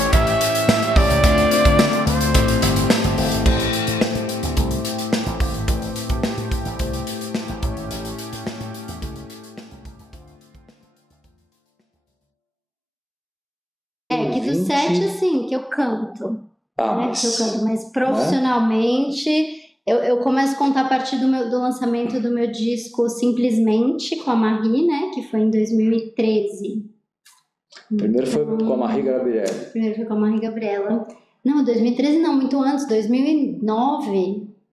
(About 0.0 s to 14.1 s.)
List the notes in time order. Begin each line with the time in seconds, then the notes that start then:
Already playing: A2 E3 A3 C#4 E4 G4 C5 C#5 B5
0.12 A1 A2 E3 A3 E5, kick, closed hi-hat, cowbell
0.27 closed hi-hat
0.41 closed hi-hat
0.55 closed hi-hat
0.67 A2 E3 A3, snare, tambourine, cowbell
0.82 closed hi-hat
0.96 A1 A3 C#4 E4 G4 C#5 D5, kick, open hi-hat
1.10 C#2, closed hi-hat
1.23 D2 D3 A3 C4 D4 F4 C5, kick, closed hi-hat, cowbell
1.38 closed hi-hat
1.51 A3 C4 D4 F4 C5, closed hi-hat
1.65 D3, kick, closed hi-hat
1.79 snare, tambourine, cowbell
1.93 closed hi-hat
2.07 D2 C5, closed hi-hat
2.21 closed hi-hat
2.34 A1 A2 E3 A3 C4 E4 G4 C5, kick, closed hi-hat, cowbell
2.48 closed hi-hat
2.62 G1, closed hi-hat, cowbell
2.76 closed hi-hat
2.90 A2 E3 A3 A5, snare, tambourine, cowbell
3.04 G1, closed hi-hat
3.18 G1 A3 C4 E4 G4 C5, open hi-hat
3.32 G#1, closed hi-hat
3.45 A1 A2 A3 C4 E4 G4 C5, kick, crash
3.60 closed hi-hat
3.73 closed hi-hat
3.87 A2, closed hi-hat
4.01 muted slap bass stroke, snare
4.15 A2, closed hi-hat
4.29 closed hi-hat
4.43 D2, closed hi-hat
4.56 C2 A3 E4 G4 A4, kick, closed hi-hat
4.71 closed hi-hat
4.85 closed hi-hat
4.99 closed hi-hat
5.13 snare
5.26 A1, closed hi-hat
5.40 G1, kick, open hi-hat
5.54 G#1, closed hi-hat
5.68 A1 A2 A3 E4 G4 B4, kick, closed hi-hat
5.75 C5
5.82 closed hi-hat
5.96 closed hi-hat
6.09 A2, kick, closed hi-hat
6.23 muted slap bass stroke, snare
6.38 A2, closed hi-hat
6.52 kick, closed hi-hat
6.65 A1, closed hi-hat
6.79 C2 A3 E4 G4 C5, kick, closed hi-hat
6.93 closed hi-hat
7.07 closed hi-hat
7.21 closed hi-hat
7.35 snare
7.48 A1, closed hi-hat
7.62 A1 A2 A3 C#4 E4 G4 C#5, kick, closed hi-hat
7.77 G#1, closed hi-hat
7.91 A1, closed hi-hat
8.05 closed hi-hat
8.18 closed hi-hat
8.33 A2, closed hi-hat
8.47 muted slap bass stroke, snare
8.61 A2, closed hi-hat
8.74 closed hi-hat
8.88 E2, closed hi-hat
9.01 C#2 A3 E4 G4 A4, kick, closed hi-hat
9.16 closed hi-hat
9.30 closed hi-hat
9.44 closed hi-hat
9.58 snare
9.71 C2, closed hi-hat
9.85 C2, kick, closed hi-hat
9.99 C#2, closed hi-hat
10.12 D2 D3 A3 C4 D4 F4 C5, kick, closed hi-hat
10.28 closed hi-hat
10.41 closed hi-hat
10.54 D3, kick, closed hi-hat
10.69 muted slap bass stroke, snare
10.83 D3, closed hi-hat
10.97 closed hi-hat
11.10 D2, closed hi-hat
11.23 E2 A3 D4 F4 C5, kick, closed hi-hat
11.38 closed hi-hat
11.52 C6, closed hi-hat
11.66 F4 D5 A5, closed hi-hat
11.80 G4 E5 F5, snare
11.93 D2 A4 F5, closed hi-hat
12.07 C2 G4 D5 E5, closed hi-hat
12.21 C#2 F4 D5, closed hi-hat